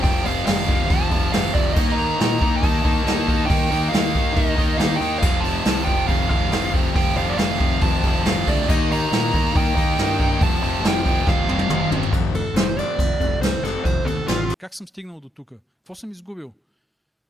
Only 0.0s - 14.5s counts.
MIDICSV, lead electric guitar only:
0, 0, Header, 1, 2, 480
1, 0, Start_track
1, 0, Tempo, 431655
1, 50, Time_signature, 4, 2, 24, 8
1, 16171, End_track
2, 0, Start_track
2, 0, Title_t, "Lead electric guitar"
2, 0, Program_c, 0, 29
2, 31, Note_on_c, 0, 79, 101
2, 285, Note_off_c, 0, 79, 0
2, 290, Note_on_c, 0, 77, 98
2, 498, Note_off_c, 0, 77, 0
2, 512, Note_on_c, 0, 77, 90
2, 968, Note_off_c, 0, 77, 0
2, 985, Note_on_c, 0, 81, 102
2, 1445, Note_off_c, 0, 81, 0
2, 1470, Note_on_c, 0, 77, 104
2, 1705, Note_off_c, 0, 77, 0
2, 1707, Note_on_c, 0, 74, 94
2, 1923, Note_off_c, 0, 74, 0
2, 1927, Note_on_c, 0, 75, 96
2, 2134, Note_on_c, 0, 82, 113
2, 2199, Note_off_c, 0, 75, 0
2, 2850, Note_off_c, 0, 82, 0
2, 2855, Note_on_c, 0, 81, 110
2, 3844, Note_on_c, 0, 79, 101
2, 3887, Note_off_c, 0, 81, 0
2, 4324, Note_off_c, 0, 79, 0
2, 4329, Note_on_c, 0, 77, 100
2, 4817, Note_on_c, 0, 75, 81
2, 4849, Note_off_c, 0, 77, 0
2, 5308, Note_on_c, 0, 77, 92
2, 5333, Note_off_c, 0, 75, 0
2, 5518, Note_off_c, 0, 77, 0
2, 5523, Note_on_c, 0, 79, 91
2, 5769, Note_off_c, 0, 79, 0
2, 5773, Note_on_c, 0, 77, 95
2, 6007, Note_on_c, 0, 81, 90
2, 6044, Note_off_c, 0, 77, 0
2, 6493, Note_on_c, 0, 79, 81
2, 6529, Note_off_c, 0, 81, 0
2, 6752, Note_off_c, 0, 79, 0
2, 6756, Note_on_c, 0, 77, 84
2, 6992, Note_off_c, 0, 77, 0
2, 7005, Note_on_c, 0, 77, 85
2, 7458, Note_off_c, 0, 77, 0
2, 7737, Note_on_c, 0, 79, 104
2, 7972, Note_off_c, 0, 79, 0
2, 7976, Note_on_c, 0, 77, 99
2, 8109, Note_on_c, 0, 74, 75
2, 8145, Note_off_c, 0, 77, 0
2, 8200, Note_on_c, 0, 77, 95
2, 8203, Note_off_c, 0, 74, 0
2, 8697, Note_on_c, 0, 81, 97
2, 8704, Note_off_c, 0, 77, 0
2, 9191, Note_on_c, 0, 77, 108
2, 9192, Note_off_c, 0, 81, 0
2, 9431, Note_off_c, 0, 77, 0
2, 9441, Note_on_c, 0, 74, 99
2, 9662, Note_off_c, 0, 74, 0
2, 9667, Note_on_c, 0, 75, 99
2, 9885, Note_off_c, 0, 75, 0
2, 9923, Note_on_c, 0, 82, 106
2, 10635, Note_on_c, 0, 79, 96
2, 10650, Note_off_c, 0, 82, 0
2, 11596, Note_on_c, 0, 81, 101
2, 11612, Note_off_c, 0, 79, 0
2, 12078, Note_off_c, 0, 81, 0
2, 12089, Note_on_c, 0, 79, 93
2, 12552, Note_off_c, 0, 79, 0
2, 12557, Note_on_c, 0, 77, 81
2, 13218, Note_off_c, 0, 77, 0
2, 13737, Note_on_c, 0, 69, 104
2, 13966, Note_off_c, 0, 69, 0
2, 13969, Note_on_c, 0, 72, 78
2, 14225, Note_off_c, 0, 72, 0
2, 14225, Note_on_c, 0, 74, 90
2, 14911, Note_off_c, 0, 74, 0
2, 14915, Note_on_c, 0, 72, 90
2, 15154, Note_off_c, 0, 72, 0
2, 15163, Note_on_c, 0, 69, 90
2, 15387, Note_on_c, 0, 72, 89
2, 15398, Note_off_c, 0, 69, 0
2, 15620, Note_on_c, 0, 69, 93
2, 15630, Note_off_c, 0, 72, 0
2, 15866, Note_off_c, 0, 69, 0
2, 15876, Note_on_c, 0, 65, 103
2, 16171, Note_off_c, 0, 65, 0
2, 16171, End_track
0, 0, End_of_file